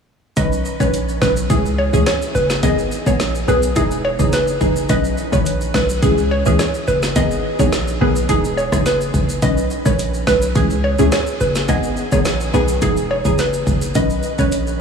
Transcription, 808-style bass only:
0.37 0.63 B1 loud
0.80 1.18 A#1 medium
1.22 1.48 B1 medium
1.50 1.90 C#2 loud
1.93 2.05 C#2 loud
2.35 2.61 F#1 medium
2.63 2.89 G#1 loud
3.06 3.45 A#1 medium
3.48 3.74 B1 medium
3.76 4.16 E1 loud
4.19 4.58 F#1 medium
4.61 4.87 F#1 loud
4.89 5.16 B1 loud
5.33 5.71 A#1 medium
5.74 6.00 B1 loud
6.03 6.42 C#2 loud
6.46 6.58 C#2 loud
6.88 7.14 F#1 medium
7.16 7.42 G#1 loud
7.59 7.98 A#1 medium
8.01 8.27 B1 medium
8.29 8.69 E1 loud
8.72 9.11 F#1 loud
9.14 9.40 F#1 loud
9.42 9.68 B1 loud
9.86 10.24 A#1 medium
10.27 10.53 B1 loud
10.55 10.95 C#2 loud
10.99 11.11 C#2 loud
11.41 11.67 F#1 loud
11.69 11.95 G#1 loud
12.12 12.50 A#1 medium
12.54 12.80 B1 medium
12.82 13.22 E1 loud
13.25 13.63 F#1 loud
13.67 13.93 F#1 loud
13.95 14.21 B1 loud
14.39 14.77 A#1 medium

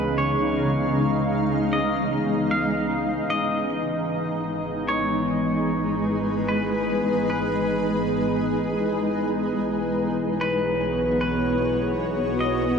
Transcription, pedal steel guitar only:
0.00 0.18 B4 medium
0.18 1.79 C#5 medium
1.73 2.51 D#5 medium
2.51 3.30 F5 medium
3.30 4.93 D#5 medium
4.88 6.51 C#5 medium
6.49 7.29 B4 medium
7.30 9.21 B4 medium
10.41 11.20 B4 loud
11.21 11.96 B4 loud
12.40 12.79 D#5 medium

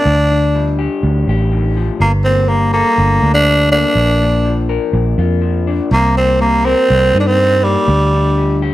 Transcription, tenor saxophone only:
0.00 0.75 D4 medium
2.01 2.12 A#3 medium
2.24 2.50 C4 medium
2.49 2.73 A#3 medium
2.73 3.31 A#3 medium
3.34 3.69 D4 medium
3.72 4.66 D4 medium
5.93 6.15 A#3 medium
6.17 6.40 C4 medium
6.41 6.67 A#3 medium
6.65 7.20 C4 loud
7.20 7.28 D4 medium
7.27 7.65 C4 loud
7.64 8.61 G3 medium

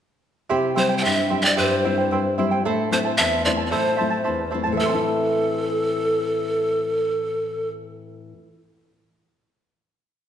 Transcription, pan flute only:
0.78 0.96 C5 medium
0.98 1.06 G5 medium
1.05 1.41 E5 medium
1.42 1.57 D5 medium
1.42 1.46 E5 soft
1.58 2.34 C5 medium
2.93 2.99 C5 medium
3.18 3.43 E5 medium
3.45 3.51 D5 medium
3.67 3.73 D5 soft
3.71 4.52 C5 medium
4.80 7.69 A4 medium

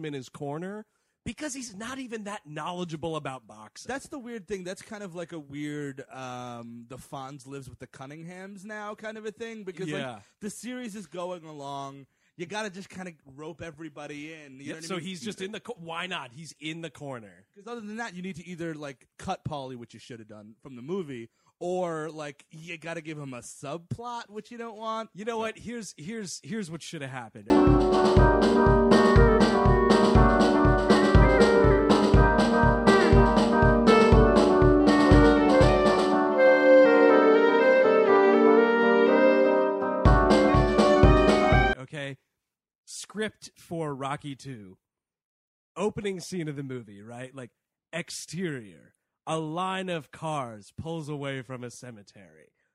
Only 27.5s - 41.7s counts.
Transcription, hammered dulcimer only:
27.55 27.92 F#3 medium
27.55 27.74 A3 medium
27.55 27.74 C4 medium
27.93 28.22 F#3 medium
27.93 28.05 A3 medium
27.93 28.05 D4 medium
28.17 28.53 G3 medium
28.17 28.36 A#3 medium
28.17 28.36 D#4 loud
28.54 28.90 G3 medium
28.54 28.73 A#3 medium
28.54 28.73 D#4 medium
28.91 29.15 G3 medium
28.91 29.04 A#3 medium
28.91 29.04 D#4 medium
29.17 29.52 G3 medium
29.17 29.35 A#3 medium
29.17 29.35 D#4 medium
29.53 29.89 G3 medium
29.53 29.72 A#3 medium
29.53 29.72 F#4 medium
29.90 30.20 G3 medium
29.90 30.03 A#3 medium
29.90 30.03 D#4 medium
30.15 30.52 F#3 loud
30.15 30.34 A3 medium
30.15 30.35 D4 loud
30.53 30.89 F#3 medium
30.53 30.72 A3 medium
30.53 30.72 D4 loud
30.90 31.19 F#3 medium
30.90 31.03 A3 medium
30.90 31.03 D4 medium
31.15 31.52 G3 medium
31.15 31.34 C4 medium
31.15 31.34 D#4 medium
31.53 31.89 G3 medium
31.53 31.71 C4 medium
31.53 31.72 D4 medium
31.90 32.14 G3 medium
31.90 32.03 C4 medium
31.90 32.03 D#4 medium
32.15 32.50 G3 loud
32.15 32.33 A#3 medium
32.15 32.34 D#4 loud
32.51 32.89 G3 medium
32.51 32.70 A#3 medium
32.51 32.71 D#4 loud
32.90 33.14 G3 medium
32.90 33.02 A#3 soft
32.90 33.02 D#4 medium
33.15 33.49 G3 medium
33.15 33.33 A#3 medium
33.15 33.33 D#4 medium
33.51 33.87 G3 medium
33.51 33.70 A#3 medium
33.51 33.70 D#4 loud
33.88 34.17 G3 medium
33.88 34.00 A#3 medium
33.88 34.01 D#4 medium
34.12 34.48 F#3 medium
34.12 34.31 A3 medium
34.12 34.32 D4 medium
34.49 34.85 F#3 medium
34.49 34.68 A3 medium
34.49 34.68 D4 medium
34.87 35.07 F#3 medium
34.87 34.99 A3 medium
34.87 35.00 D4 medium
35.09 35.46 F#3 medium
35.09 35.29 A3 medium
35.09 35.29 D4 medium
35.48 35.85 F#3 medium
35.48 35.67 A3 medium
35.48 35.67 D4 medium
35.86 36.10 F#3 medium
35.86 35.99 A3 medium
35.86 35.99 D4 medium
36.11 36.45 F#3 medium
36.11 36.29 A3 medium
36.11 36.30 D4 medium
36.46 36.82 F#3 medium
36.46 36.65 A3 medium
36.46 36.66 D4 medium
36.83 37.14 F#3 medium
36.83 36.97 A3 soft
36.83 36.97 D4 medium
37.09 37.45 G3 medium
37.09 37.28 C4 medium
37.09 37.28 D#4 medium
37.47 37.83 G3 medium
37.47 37.66 C4 medium
37.47 37.66 D#4 medium
37.84 38.07 G3 medium
37.84 37.96 C4 medium
37.84 37.96 D#4 medium
38.08 38.44 G3 medium
38.08 38.27 A#3 medium
38.08 38.27 D4 medium
38.45 38.81 G3 medium
38.45 38.64 A#3 medium
38.45 38.64 D4 medium
38.82 39.05 G3 medium
38.82 38.95 A#3 medium
38.82 38.95 D4 medium
39.06 39.42 G3 medium
39.06 39.26 C4 medium
39.06 39.26 D#4 medium
39.43 39.79 G3 medium
39.43 39.62 C4 medium
39.43 39.63 D#4 medium
39.81 40.10 G3 medium
39.81 39.93 C4 medium
39.81 39.93 D#4 medium
40.05 40.23 A3 medium
40.05 40.24 D4 medium
40.05 40.24 F#4 loud
40.43 40.61 A3 medium
40.43 40.61 D4 medium
40.43 40.61 F#4 medium
40.79 40.91 A3 medium
40.79 40.92 D4 medium
40.79 40.92 F#4 medium
41.03 41.22 C4 medium
41.03 41.22 D#4 medium
41.03 41.22 G4 medium
41.41 41.59 C4 medium
41.41 41.59 D#4 medium
41.41 41.60 G4 medium

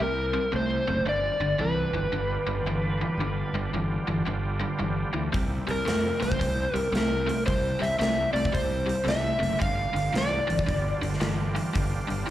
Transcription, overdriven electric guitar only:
0.00 0.31 C3 medium
0.00 0.31 G3 medium
0.33 0.51 C3 medium
0.33 0.51 G3 medium
0.52 0.83 C3 medium
0.52 0.84 A3 medium
0.87 1.05 C3 medium
0.87 1.05 A3 medium
1.06 1.37 G2 medium
1.06 1.37 D3 medium
1.41 1.58 G2 medium
1.41 1.58 D3 medium
1.59 1.90 G2 medium
1.59 1.91 E3 medium
1.93 2.11 G2 medium
1.93 2.12 E3 medium
2.12 2.44 G2 medium
2.12 2.44 D3 medium
2.47 2.64 G2 medium
2.47 2.64 D3 medium
2.66 2.97 G2 medium
2.66 2.98 E3 medium
3.01 3.18 G2 medium
3.01 3.18 E3 medium
3.20 3.51 G2 medium
3.20 3.51 D3 medium
3.54 3.72 G2 medium
3.54 3.72 D3 medium
3.74 4.04 G2 medium
3.74 4.04 E3 medium
4.07 4.24 G2 medium
4.07 4.25 E3 medium
4.26 4.57 G2 medium
4.26 4.58 D3 medium
4.60 4.78 G2 medium
4.60 4.78 D3 medium
4.79 5.10 G2 medium
4.79 5.11 E3 medium
5.13 5.31 G2 medium
5.13 5.31 E3 medium
5.33 5.64 C3 medium
5.33 5.64 G3 medium
5.67 5.84 C3 medium
5.67 5.85 G3 medium
5.85 6.17 C3 medium
5.85 6.17 A3 medium
6.20 6.38 C3 medium
6.20 6.38 A3 medium
6.39 6.71 C3 medium
6.39 6.71 G3 medium
6.74 6.91 C3 medium
6.74 6.92 G3 medium
6.92 7.24 C3 medium
6.92 7.24 A3 medium
7.26 7.45 C3 medium
7.26 7.45 A3 medium
7.46 7.78 C3 medium
7.46 7.78 G3 medium
7.79 7.98 C3 medium
7.79 7.98 G3 medium
7.99 8.31 C3 medium
7.99 8.31 A3 medium
8.33 8.51 C3 medium
8.33 8.52 A3 medium
8.53 8.84 C3 medium
8.53 8.84 G3 medium
8.86 9.03 C3 medium
8.86 9.05 G3 medium
9.05 9.37 C3 medium
9.05 9.37 A3 medium
9.39 9.58 C3 medium
9.39 9.58 A3 medium
9.59 9.91 G2 medium
9.59 9.91 D3 medium
9.93 10.12 G2 medium
9.93 10.12 D3 medium
10.13 10.45 G2 medium
10.13 10.45 E3 medium
10.47 10.65 G2 medium
10.47 10.66 E3 medium
10.66 10.98 G2 medium
10.66 10.98 D3 medium
11.02 11.19 G2 medium
11.02 11.19 D3 medium
11.20 11.52 G2 medium
11.20 11.52 E3 loud
11.55 11.72 G2 medium
11.55 11.73 E3 medium
11.73 12.05 G2 medium
11.73 12.06 D3 medium
12.08 12.25 G2 medium
12.08 12.26 D3 medium
12.27 12.30 G2 medium
12.27 12.30 E3 medium

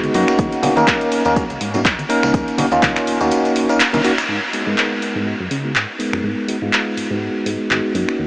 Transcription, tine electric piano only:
0.00 0.11 G#3 medium
0.00 0.12 B3 medium
0.00 0.12 D#4 medium
0.00 0.12 F#4 medium
0.14 0.60 A#3 medium
0.14 0.61 C#4 medium
0.14 0.61 D#4 medium
0.14 0.61 F#4 loud
0.63 0.73 A#3 medium
0.63 0.73 C#4 medium
0.63 0.74 D#4 medium
0.63 0.74 F#4 medium
0.76 1.22 A#3 medium
0.76 1.22 C#4 medium
0.76 1.22 D#4 medium
0.76 1.22 A#4 loud
1.25 1.34 A#3 medium
1.25 1.34 C#4 medium
1.25 1.34 D#4 medium
1.25 1.34 A#4 loud
1.36 1.43 A#3 medium
1.36 1.43 C#4 medium
1.36 1.43 D#4 medium
1.36 1.43 F#4 loud
1.74 1.80 A#3 medium
1.74 1.80 C#4 medium
1.74 1.80 D#4 medium
1.74 1.80 F#4 medium
2.09 2.56 A#3 medium
2.09 2.56 C#4 medium
2.09 2.56 D#4 medium
2.09 2.56 A#4 loud
2.58 2.65 A#3 medium
2.58 2.65 C#4 medium
2.58 2.65 D#4 medium
2.58 2.65 F#4 loud
2.72 3.17 A#3 medium
2.72 3.17 C#4 medium
2.72 3.18 D#4 medium
2.72 3.18 F4 loud
3.20 3.66 A#3 medium
3.20 3.67 C#4 medium
3.20 3.67 D#4 medium
3.20 3.67 F#4 medium
3.69 3.78 A#3 medium
3.69 3.78 C#4 medium
3.69 3.78 D#4 medium
3.69 3.78 A#4 loud
3.93 3.99 A#3 medium
3.93 3.99 C#4 medium
3.93 3.99 D#4 medium
3.93 3.99 A#4 medium
4.04 4.11 A#3 medium
4.04 4.11 C#4 medium
4.04 4.11 D#4 medium
4.04 4.11 F#4 medium
4.53 4.63 G#3 medium
4.53 4.64 B3 medium
4.53 4.64 D#4 medium
4.53 4.64 F#4 medium
4.66 5.12 G#3 medium
4.66 5.12 B3 medium
4.66 5.12 D#4 medium
4.66 5.13 A#4 loud
5.15 5.24 G#3 medium
5.15 5.24 B3 medium
5.15 5.24 D#4 medium
5.15 5.24 A#4 medium
5.26 5.33 G#3 medium
5.26 5.33 B3 medium
5.26 5.33 D#4 medium
5.26 5.33 F#4 medium
5.64 5.70 G#3 medium
5.64 5.70 B3 medium
5.64 5.70 D#4 medium
5.64 5.70 F#4 medium
5.99 6.45 G#3 medium
5.99 6.46 B3 medium
5.99 6.46 D#4 medium
5.99 6.46 A#4 medium
6.48 6.55 G#3 medium
6.48 6.55 B3 medium
6.48 6.55 D#4 medium
6.48 6.55 F#4 medium
6.61 7.07 G#3 medium
6.61 7.08 B3 medium
6.61 7.08 D#4 medium
6.61 7.08 F4 loud
7.10 7.67 G#3 medium
7.10 7.68 B3 medium
7.10 7.68 D#4 medium
7.10 7.68 F#4 medium
7.70 7.92 G#3 medium
7.70 7.92 B3 medium
7.70 7.92 D#4 medium
7.70 7.92 F#4 medium
7.94 8.26 A#3 medium
7.94 8.26 C#4 medium
7.94 8.26 D#4 medium
7.94 8.26 F#4 medium

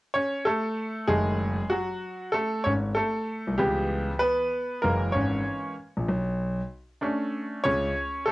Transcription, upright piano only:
0.14 0.44 C#4 medium
0.14 0.46 C#5 medium
0.45 1.05 A3 medium
0.45 1.10 A4 medium
1.08 1.52 D#3 soft
1.08 1.67 G#3 medium
1.08 1.53 A3 medium
1.08 1.72 G#4 medium
1.70 2.30 F#3 medium
1.70 2.35 F#4 medium
2.32 2.63 A3 medium
2.32 2.62 A4 medium
2.64 2.73 C#4 medium
2.64 2.71 C#5 medium
2.94 3.55 A3 medium
2.94 3.59 A4 medium
3.58 4.48 E3 medium
3.58 4.18 G3 medium
3.58 4.20 B3 medium
3.58 4.22 G4 medium
4.19 4.80 B3 medium
4.19 4.84 B4 medium
4.82 5.73 E3 medium
4.82 5.73 G#3 soft
4.82 5.74 A#3 medium
4.82 5.12 A#4 medium
5.12 5.73 C#4 medium
5.12 5.72 C#5 medium
7.01 7.92 A3 medium
7.01 7.63 C#4 medium
7.01 7.91 D4 medium
7.64 8.23 C#4 medium
7.64 8.28 C#5 loud
8.25 8.31 A3 medium
8.25 8.31 A4 medium

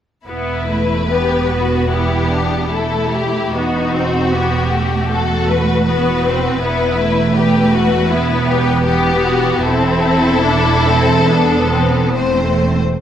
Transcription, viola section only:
0.28 0.67 B3 soft
0.70 1.11 A3 soft
1.11 1.90 B3 soft
1.91 2.70 B3 soft
2.72 3.52 A3 soft
3.54 3.93 B3 soft
3.94 4.33 C4 soft
4.33 4.72 B3 soft
4.73 5.88 A3 soft
5.88 6.25 B3 soft
6.25 6.62 C4 soft
6.62 6.98 B3 soft
6.99 8.12 A3 soft
8.12 8.87 B3 soft
8.88 9.64 B3 soft
9.67 10.45 C4 soft
10.44 10.84 D4 soft
10.86 11.27 C4 soft
11.30 12.15 B3 soft
12.15 12.84 A3 soft

